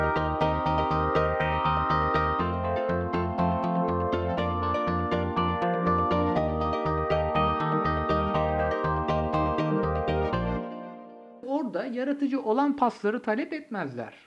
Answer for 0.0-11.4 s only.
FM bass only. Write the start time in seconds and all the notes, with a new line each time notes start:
0.16 D#2
0.41 D#2
0.66 D#2
0.91 D#2
1.15 D#2
1.40 D#2
1.65 D#2
1.90 D#2
2.15 D#2
2.39 F2
2.89 F2
3.14 F2
3.39 F2
3.64 F3
3.88 F2
4.13 F2
4.38 F2
4.87 F2
5.12 F2
5.37 F2
5.62 F3
5.87 F2
6.11 F2
6.36 D#2
6.86 D#2
7.10 D#2
7.35 D#2
7.60 D#3
7.85 D#2
8.10 D#2
8.34 D#2
8.84 D#2
9.09 D#2
9.34 D#2
9.58 D#3
9.83 D#2
10.08 D#2
10.33 A#1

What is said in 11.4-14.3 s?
orada yaratıcı olan pasları talep etmezler.